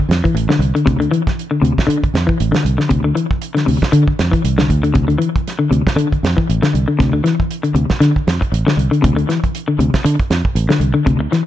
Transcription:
0.09 F2, snare, closed hi-hat
0.24 E3, kick, closed hi-hat
0.34 A1, closed hi-hat
0.49 D3, snare
0.59 C2, closed hi-hat
0.75 D3, closed hi-hat
0.86 D2 C3, kick, closed hi-hat
1.00 D3, closed hi-hat
1.11 E3, closed hi-hat
1.27 kick, snare, closed hi-hat
1.39 closed hi-hat
1.51 D3
1.62 D2 C3, closed hi-hat
1.78 kick, snare, closed hi-hat
1.87 D3, closed hi-hat
2.03 muted fingered electric bass stroke, kick, closed hi-hat
2.14 F2, snare, closed hi-hat
2.27 E3, kick
2.40 A1, closed hi-hat
2.52 D3, snare, closed hi-hat
2.65 C2, closed hi-hat
2.78 D3, snare
2.89 D2 C3, kick, closed hi-hat
3.04 D3
3.15 E3, closed hi-hat
3.31 kick
3.42 closed hi-hat
3.55 D3, snare, closed hi-hat
3.66 D2 C3, open hi-hat
3.82 kick, snare
3.92 D3, closed hi-hat
4.08 kick
4.19 F2, snare, closed hi-hat
4.32 E3, kick, closed hi-hat
4.44 C2, closed hi-hat
4.58 D3, snare
4.69 D2, kick, closed hi-hat
4.83 D3, closed hi-hat
4.94 D2 C3, kick, closed hi-hat
5.08 D3, closed hi-hat
5.18 E3, closed hi-hat
5.36 kick, closed hi-hat
5.48 snare, closed hi-hat
5.59 D3
5.71 D2 C3, closed hi-hat
5.87 kick, snare, closed hi-hat
5.96 D3, closed hi-hat
6.12 kick, closed hi-hat
6.23 F2, snare, closed hi-hat
6.37 E3, kick
6.49 A1, closed hi-hat
6.62 D3, snare, closed hi-hat
6.74 C2, closed hi-hat
6.88 D3
6.99 D2 C3, kick, snare, closed hi-hat
7.13 D3
7.24 E3, snare, closed hi-hat
7.40 kick
7.51 closed hi-hat
7.63 D3, closed hi-hat
7.75 D2 C3, closed hi-hat
7.90 kick, snare, closed hi-hat
8.00 D3, snare, closed hi-hat
8.16 muted fingered electric bass stroke, kick
8.27 F2, snare, closed hi-hat
8.41 muted clean electric guitar stroke, kick, closed hi-hat
8.52 A1, closed hi-hat
8.67 D3, snare
8.77 C2, closed hi-hat
8.91 D3, closed hi-hat
9.02 D2 C3, kick, closed hi-hat
9.16 D3, closed hi-hat
9.29 E3, snare, closed hi-hat
9.44 kick, closed hi-hat
9.55 closed hi-hat
9.68 D3
9.79 D2 C3, closed hi-hat
9.94 kick, snare, closed hi-hat
10.05 D3, muted clean electric guitar stroke, closed hi-hat
10.19 kick, closed hi-hat
10.30 F2, snare, closed hi-hat
10.45 kick
10.55 A1, closed hi-hat
10.69 D3, snare, closed hi-hat
10.80 C2, closed hi-hat
10.94 D3
11.06 D2 C3, kick, closed hi-hat
11.20 muted clean electric guitar stroke
11.32 E3, snare, closed hi-hat

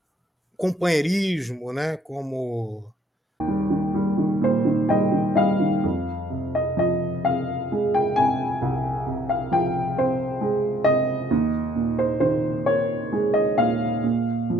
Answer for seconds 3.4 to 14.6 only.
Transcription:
Already playing: D#2 D#3 G5
3.48 G3
3.70 D#3
3.94 G3
4.18 D#3
4.41 A#2 C5
4.65 D#3
4.89 G3 D#5 G5
5.12 D#3
5.35 G3 D#5 F5
5.60 D#3
5.83 F2
6.30 C3
6.55 D#5
6.77 F3 D#5
7.25 C4 F5
7.72 G#3
7.94 G5
8.16 C3 G#5
8.62 C2
9.06 C3
9.29 F5
9.52 F3 G5
9.97 C4 C5
10.41 G#3
10.84 C3 D#5
11.31 D#2
11.75 A#2
11.99 C5
12.20 D#3 C5
12.66 A#3 C#5
13.12 G#3
13.34 D#5
13.57 A#2 F5
14.04 A#2
14.50 F3

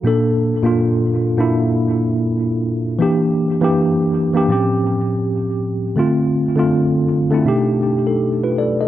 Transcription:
0.04 A#2 A#3 D4 A4
0.63 A#2 A#3 D4 F4
1.37 A#2 A#3 D4 E4
2.99 E3 A#3 D4 G4
3.61 E3 A#3 D4 G4
4.33 E3 A#3 D4 G4
4.48 A2 F3 C4 C#4 G4
5.96 D3 A3 C4 F4
6.56 D3 A3 C4 F4
7.31 D3 A3 C4 E4
7.45 B2 A3 D4 D#4 G4
7.83 D4 G4
8.07 D#4 A4
8.43 F4 B4
8.58 A4 D5
8.81 A4 D#5

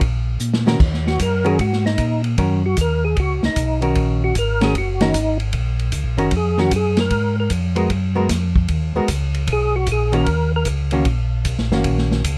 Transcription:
0.01 A#1, kick, ride
0.40 A#2, hi-hat pedal
0.54 snare
0.66 D#3 C#4 F#4 A#4, snare
0.80 D#2, kick, crash
0.94 snare
1.07 F#4, snare
1.19 F#2 A#4, kick, hi-hat pedal, ride
1.44 D#3 C#4 F#4 G#4 A#4, ride
1.59 G#2 F#4, kick, ride
1.73 snare
1.86 D#4, snare
1.98 A#2, kick, hi-hat pedal, ride
2.24 ride
2.38 F#2 D#3 C#4 F#4 A#4, kick, ride
2.66 F#4
2.77 D#2, kick, hi-hat pedal, ride
2.81 A#4
3.05 G#4
3.17 C#2 F#4, kick, ride
3.43 C#2 D#4, snare
3.56 B1, kick, hi-hat pedal, ride
3.81 D#3 C#4 F#4 A#4, ride
3.95 A#1, kick, ride
4.24 F#4
4.35 G#1 A#4, kick, hi-hat pedal, ride
4.61 D#3 C#4 F#4 G#4 A#4, snare, ride
4.75 F#1 F#4, kick, ride
5.00 D#3 C#4 D#4 F#4 A#4, snare, ride
5.14 G#1, kick, hi-hat pedal, ride
5.40 ride
5.53 A#1, kick, ride
5.79 ride
5.92 C#2, kick, hi-hat pedal, ride
6.04 A#1
6.17 F#1 D#3 C#4 F#4 A#4, ride
6.31 F2, kick, ride
6.36 G#4
6.57 D#3 C#4 F#4 A#4, snare
6.71 F#2, kick, hi-hat pedal, ride
6.76 G#4
6.97 A#4, snare, ride
7.10 G#2, kick, ride
7.40 A#4
7.50 F2, kick, hi-hat pedal, ride
7.76 G#3 B3 F#4 A#4, ride
7.90 F#2, kick, ride
8.15 G#3 B3 F#4 A#4
8.29 F2, kick, snare, hi-hat pedal, ride
8.56 kick
8.68 D#2, kick, ride
8.94 D#2 G#3 B3 F#4 A#4
9.08 C#2, kick, hi-hat pedal, ride
9.34 ride
9.47 B1, kick, ride
9.53 G#4
9.76 F#4
9.87 A#1, kick, hi-hat pedal, ride
9.92 G#4
10.12 D#3 A#3 C#4 F#4, ride
10.17 A#4
10.26 D#2, kick, ride
10.56 A#4
10.65 C#2, kick, hi-hat pedal, ride
10.91 D#3 A#3 C#4 F#4, ride
11.05 A#1, kick, ride
11.45 B1, kick, hi-hat pedal, ride
11.58 A#1, snare
11.70 F#1 D#3 A#3 C#4 F#4, snare
11.84 A#1, kick, ride
11.98 snare
12.12 snare
12.24 C#2, kick, hi-hat pedal, ride

